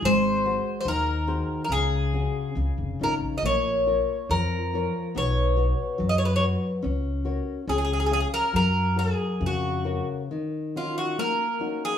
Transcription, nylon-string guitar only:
\new Staff \with { instrumentName = "Nylon-string guitar" } { \time 2/4 \key fis \major \tempo 4 = 70 gis8 <fis' gis' bis'>8 dis8 <fis' gis' bis'>8 | cis8 <cis' fis' gis'>8 cis8 <cis' dis' eis'>8 | ais8 <eis' ais' cis''>8 eis8 <eis' ais' cis''>8 | b8 <fis' b' cis''>8 fis8 <fis' b' cis''>8 |
cis'8 <fis' ais' cis''>8 cis'8 <gis' cis'' eis''>8 | fis8 <fis' ais' cis''>8 cis8 <fis' ais' cis''>8 | \key ees \minor ees8 <des' ees' ges'>8 bes8 <des' ees' ges'>8 | }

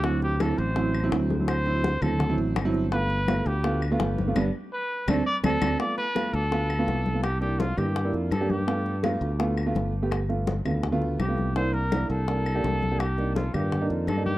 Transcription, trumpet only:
\new Staff \with { instrumentName = "Trumpet" } { \time 4/4 \key g \mixolydian \tempo 4 = 167 fis'8 g'8 a'8 c''4. r4 | c''4. a'4 r4. | b'4. g'4 r4. | r4 b'4 a'8 d''8 a'4 |
d''8 b'4 a'2~ a'8 | g'8 g'8 f'8 g'4 r8 a'8 g'8~ | g'4 r2. | r2. g'4 |
c''8 bes'4 a'2~ a'8 | g'4 f'8 g'4 r8 a'8 g'8 | }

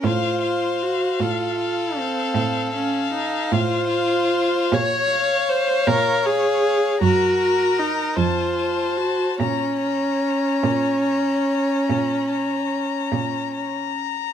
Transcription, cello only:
\new Staff \with { instrumentName = "Cello" } { \clef bass \time 12/8 \key bes \minor \tempo 4. = 51 a,4. a,4. a,4. a,4. | bes,4. bes,4. ges,4. f,4. | bes,4. bes,4. bes,4. bes,4. | }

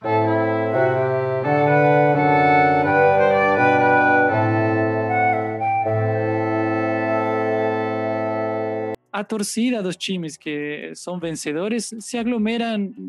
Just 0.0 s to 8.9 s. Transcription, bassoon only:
\new Staff \with { instrumentName = "Bassoon" } { \clef bass \time 6/8 \key a \dorian \tempo 4. = 80 a,4. c4. | d4. fis,4. | g,4. b,4. | a,2~ a,8 r8 |
a,2.~ | a,2. | }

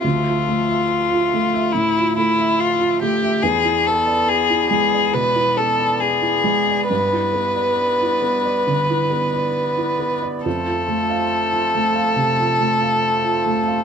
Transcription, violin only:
\new Staff \with { instrumentName = "Violin" } { \time 4/4 \key g \mixolydian \tempo 4 = 70 f'2 e'8 e'8 f'8 g'8 | gis'8 a'8 gis'8 gis'8 b'8 a'8 gis'4 | b'2.~ b'8. r16 | a'1 | }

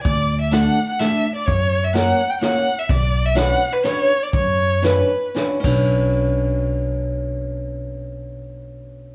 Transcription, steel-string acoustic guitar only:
\new Staff \with { instrumentName = "Steel-string acoustic guitar" } { \time 3/4 \key b \minor \tempo 4 = 122 r4 <a d' fis' a'>8 r8 <a d' fis' a'>8 r8 | r4 <ais cis' fis' ais'>8 r8 <ais cis' fis' ais'>8 r8 | r4 <cis' d' fis' b'>8 r8 <cis' d' fis' b'>8 r8 | r4 <cis' d' fis' b'>8 r8 <cis' d' fis' b'>8 <cis' d' fis' b'>8~ |
<cis' d' fis' b'>2.~ | <cis' d' fis' b'>2. | }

